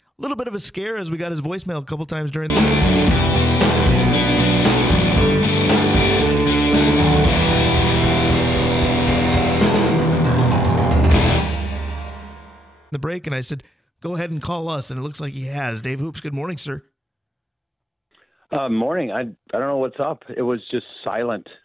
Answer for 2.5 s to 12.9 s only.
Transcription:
Already playing: D3 A3 D4 F#4 A4
2.53 D2 D3 A3 D4 F#4, snare, closed hi-hat
2.66 A3 D4 F#4
2.82 F#2 F#3 D4, kick, closed hi-hat
2.93 A3 D4 F#4, closed hi-hat
3.06 E1 E2 B2 E3 G3 B3 E4 G4 B4, kick, closed hi-hat
3.32 E1 E3 G3 B3 G4, closed hi-hat
3.48 closed hi-hat
3.58 E1 E2 B2 E3 G3 B3 G4, snare, closed hi-hat
3.84 B1 B2 F#3 B3 C4 D4 D#4 F#4 G4 C5, kick, closed hi-hat
3.98 B3 D4 F#4, snare, closed hi-hat
4.03 B3 D4 F#4 B4
4.11 B1 B3 D4, closed hi-hat
4.24 B3 D4 F#4
4.37 B1 F#3 B3 D4 F#4, closed hi-hat
4.51 closed hi-hat
4.63 B1 B2 F#3 B3 D4 F#4, snare, closed hi-hat
4.75 B3 D4 F#4
4.90 A1 F#3 D4, kick, closed hi-hat
5.02 B3 D4 F#4, closed hi-hat
5.15 G1 G3 B3 D4 G4 A4, kick, closed hi-hat
5.41 G1 G3 A3 B3 D4 A4, closed hi-hat
5.56 closed hi-hat
5.67 G1 G3 A3 B3 D4 A4, snare, closed hi-hat
5.93 G1 G3 B3 D4 G4 A4, kick, closed hi-hat
6.07 B3 D4 A4, snare, closed hi-hat
6.19 D2 D3 A3 D4 F#4 A4, closed hi-hat
6.33 D4 F#4 A4
6.46 D2 D3 D4 F#4, closed hi-hat
6.50 A4
6.59 closed hi-hat
6.72 D2 D3 A3 D4 F#4 A4, snare
6.86 D4 F#4 A4, high tom
6.98 D#2 F#3 F#4, mid tom
7.12 D4 F#4 A4, floor tom
7.20 E2
7.25 E1 E2 B2 E3 G3 B3 E4 G4 B4, kick, crash
7.32 G3 E4
7.39 G4
7.51 kick, crash
7.65 crash
7.78 kick, crash
7.91 crash
8.04 kick, crash
8.17 crash
8.30 kick, crash
8.43 crash
8.56 kick, crash
8.69 crash
8.82 kick, crash
8.95 crash
9.08 kick, crash
9.21 crash
9.34 kick, crash
9.47 crash
9.61 snare
9.74 snare
9.86 high tom
9.99 high tom
10.12 high tom
10.25 mid tom
10.38 mid tom
10.52 mid tom
10.65 mid tom
10.77 mid tom
10.91 floor tom
11.04 E2, floor tom
11.10 E1 E2 B2 G3 B3 E4 G4 B4, kick, snare, crash
11.14 E3 E4
11.18 G3 E4
11.25 G4

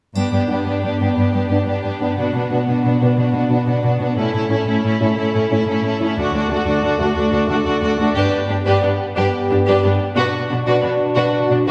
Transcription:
0.15 G2 B3 D4 G4, triangle
0.31 G2 B3 D4 G4
0.48 G2 B3 D4 G4
0.65 G2 B3 D4 G4
0.82 G2 B3 D4 G4
0.99 G2 B3 D4 G4
1.16 G2 B3 D4 G4
1.33 G2 B3 D4 G4
1.50 G2 B3 D4 G4
1.67 G2 B3 D4 G4
1.84 G2 B3 D4 G4
2.00 G2 B3 D4 G4
2.17 B2 B3 D4 F#4
2.35 B2 B3 D4 F#4
2.51 B2 B3 D4 F#4
2.67 B2 B3 D4 F#4
2.84 B2 B3 D4 F#4
3.01 B2 B3 D4 F#4
3.16 B2 B3 D4 F#4
3.34 B2 B3 D4 F#4
3.50 B2 B3 D4 F#4
3.67 B2 B3 D4 F#4
3.82 B2 B3 D4 F#4
4.00 B2 B3 D4 F#4
4.17 A2 C#4 E4 A4
4.33 A2 C#4 E4 A4
4.49 A2 C#4 E4 A4
4.67 A2 C#4 E4 A4
4.84 A2 C#4 E4 A4
5.01 A2 C#4 E4 A4
5.17 A2 C#4 E4 A4
5.33 A2 C#4 E4 A4
5.50 A2 C#4 E4 A4
5.67 A2 C#4 E4 A4
5.83 A2 C#4 E4 A4
6.00 A2 C#4 E4 A4
6.18 D2 D4 F#4 A4
6.33 D2 D4 F#4 A4
6.49 D2 A3 D4 F#4 A4
6.67 D2 D4 F#4 A4
6.83 D2 D4 F#4 A4
6.98 D2 A3 D4 F#4 A4
7.15 D2 D4 F#4 A4
7.32 D2 D4 F#4 A4
7.47 D2 A3 D4 F#4 A4
7.65 D2 D4 F#4 A4
7.82 D2 D4 F#4 A4
7.98 D2 A3 D4 F#4 A4
8.14 G2 B3 D4 G4 B4
8.48 G2 D4 G4
8.66 G2 D4 G4 B4
8.81 G2 B3 D4
9.15 G2 D4 G4 B4
9.50 G2 D4 G4
9.65 G2 D4 G4 B4
9.83 G2 B3 D4
10.16 B2 D4 F#4 B4
10.49 B2 D4 F#4
10.66 B2 D4 F#4 B4
10.82 B2 B3 D4
11.16 B2 D4 F#4 B4
11.49 B2 D4 F#4
11.66 D4 F#4 B4

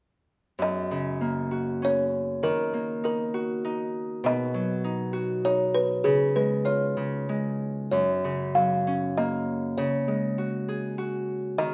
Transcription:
0.59 F#2 D#5
0.91 C#3
1.21 A#3
1.51 F#4
1.82 C#4 C#5
2.43 D#3 A#4
2.74 A#3
3.04 D#4 A#4
3.34 F#4
3.65 D#4
4.24 B2 D#5
4.54 F#3
4.84 D#4
5.13 F#4
5.45 D#4 C#5
5.75 B4
6.04 C#3 G#4
6.36 G#3 B4
6.65 F4 C#5
6.97 C#3
7.29 G#3
7.92 F#2 C#5
8.24 C#3
8.55 F#3 F5
8.87 C#4
9.18 A#3 D#5
9.78 C#3 C#5
10.08 G#3
10.38 F#4
10.68 G#4
10.98 F#4
11.58 D#3 D#5

